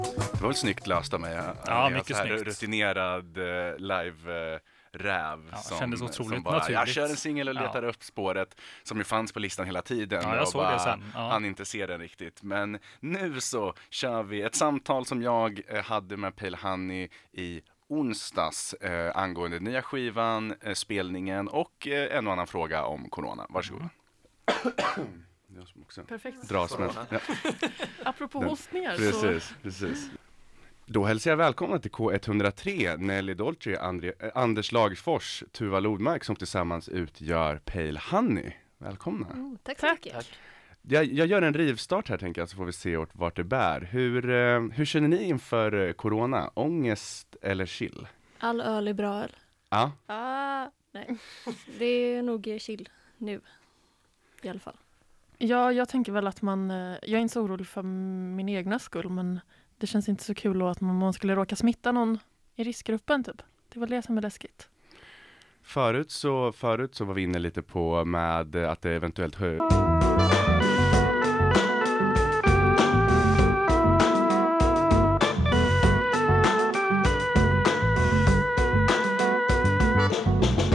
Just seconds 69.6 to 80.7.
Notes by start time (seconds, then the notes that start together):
Already playing: E4
69.70 G2 B3 F#4, kick, closed hi-hat, cowbell
69.86 E2 G2 D3, muted clean electric guitar stroke
70.00 F#3 B3 F#4 A4, kick, closed hi-hat, cowbell
70.16 F#2 B3 A4 D5, muted clean electric guitar stroke
70.29 G2 D5, muted clean electric guitar stroke, snare, clap, closed hi-hat, cowbell
70.47 E2 F#3 A3 B3 F#4, muted clean electric guitar stroke
70.60 G2 D3 G3 B3 F#4 A4 B4, open hi-hat
70.77 F#1 A3 B3 F#4, muted clean electric guitar stroke
70.92 G1 G3 A3 A#3 B3 F4 F#4 G#4, kick, closed hi-hat, cowbell
71.05 B3 F#4 A4
71.22 G2 D3 B3 A4, closed hi-hat, cowbell
71.39 F#1 A3 B3 F#4, muted clean electric guitar stroke
71.51 G3 B4, closed hi-hat, cowbell
71.56 snare, clap
71.69 A3 B3 F#4, muted clean electric guitar stroke
71.81 A4, muted clean electric guitar stroke
71.85 B3 F#4 B4, closed hi-hat
71.99 G2 D3 G3 B3 F#4 A4
72.15 G2 D3, muted clean electric guitar stroke, kick, closed hi-hat, cowbell
72.32 muted clean electric guitar stroke, closed hi-hat
72.44 F#1 A3 B3 F#4 G4, kick, closed hi-hat, cowbell
72.61 G3 B3 F#4 A4
72.77 G2 D3 B3 F#4 A4, muted clean electric guitar stroke, snare, clap, closed hi-hat, cowbell
72.94 A1, muted clean electric guitar stroke
73.07 E1 G3 A3 B3 F#4 A4, open hi-hat
73.23 F#1 A3 B3 F#4, muted clean electric guitar stroke
73.35 G1 G2 D3 G3 B3 G4, kick, closed hi-hat, cowbell
73.40 F#4 A4
73.68 B3 E4 F#4, muted clean electric guitar stroke, kick, closed hi-hat, cowbell
73.83 F#1 A3 B3 F#4 A4
73.99 A#3 F4 G#4, muted clean electric guitar stroke, snare, clap, closed hi-hat, cowbell
74.12 G3 B3 F#4 A4, closed hi-hat
74.29 G3 A3 B3 F#4, closed hi-hat
74.46 muted clean electric guitar stroke
74.60 B3 F#4, kick, closed hi-hat, cowbell
74.76 G2 D3, muted clean electric guitar stroke, closed hi-hat
74.90 G1 A3 B3 F#4 A4, kick, closed hi-hat, cowbell
75.07 muted clean electric guitar stroke
75.21 G2 D3 D5, muted clean electric guitar stroke, snare, clap, closed hi-hat, cowbell
75.36 E1 F#3, muted clean electric guitar stroke
75.46 D5
75.51 E1 G3 A3 B3 F#4 A4 B4, open hi-hat
75.67 F#1 B3 F#4, muted clean electric guitar stroke
75.83 G1 G3 A3 B3 F#4, kick, closed hi-hat, cowbell
75.98 muted clean electric guitar stroke
76.12 G2 D3 B3 A4, closed hi-hat, cowbell
76.28 F#1 A3 B3 F#4
76.43 G3, snare, clap, closed hi-hat, cowbell
76.58 A3 B3 F#4, closed hi-hat
76.74 G4, muted clean electric guitar stroke, closed hi-hat
76.89 G2 D3 G3
77.04 G2 D3 B4, kick, closed hi-hat, cowbell
77.19 closed hi-hat
77.35 F#1 A3 B3 F#4, kick, closed hi-hat, cowbell
77.51 G3 B3 F#4
77.65 G2 D3, snare, clap, closed hi-hat, cowbell
77.82 A1
77.96 E1 G3 A3 B3 F#4, open hi-hat
78.12 F#1 A3 B3 F#4
78.27 G1 G2 D3 G3, kick, closed hi-hat, cowbell
78.57 B3 F#4, muted clean electric guitar stroke, kick, closed hi-hat, cowbell
78.73 G1 A3
78.88 snare, clap, closed hi-hat, cowbell
79.04 G3, closed hi-hat
79.19 G3 A3 B3 F#4, closed hi-hat
79.48 B3 F#4, kick, closed hi-hat, cowbell
79.64 G2 D3, closed hi-hat
79.80 A3 B3 F#4, kick, closed hi-hat, cowbell
79.95 G2 B3 A4 D5
80.10 muted clean electric guitar stroke, snare, cowbell
80.26 G1 F#3 A3 B3 F#4
80.40 B1 G2 D3 G3, snare
80.56 F#1 A3 B3 F#4, snare
80.71 D4